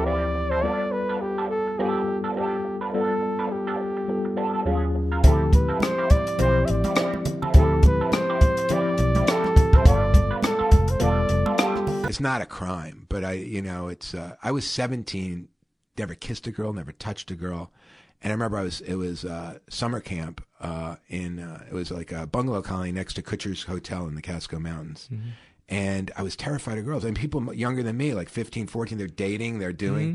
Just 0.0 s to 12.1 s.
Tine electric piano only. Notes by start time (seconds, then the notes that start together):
Already playing: D2 E3 F3 C4 E4 G4
0.63 G3 B3 F4 A4
1.79 G3 B3 F4 A4
2.94 G3 B3 F4 A4
4.08 G3 B3 F4 A4
4.65 D#2 F#3 C#4 F4 G#4
5.24 F3 C4 E4 G4
6.38 F3 C4 E4 G4
7.55 F3 C4 E4 G4
8.70 F3 C4 E4 G4
9.84 G3 B3 F4 A4
11.00 G3 B3 F4 A4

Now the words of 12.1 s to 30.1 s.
it's not a crime, but I, you know, it's. Uh, I was 17, never kissed a girl, never touched a girl, and I remember I was it was uh, summer camp uh, in uh, it was like a bungalow colony next to Kutsher's Hotel in the Catskill Mountains. And I was terrified of girls. And people younger than me, like 15, 14, they're dating, they're doing.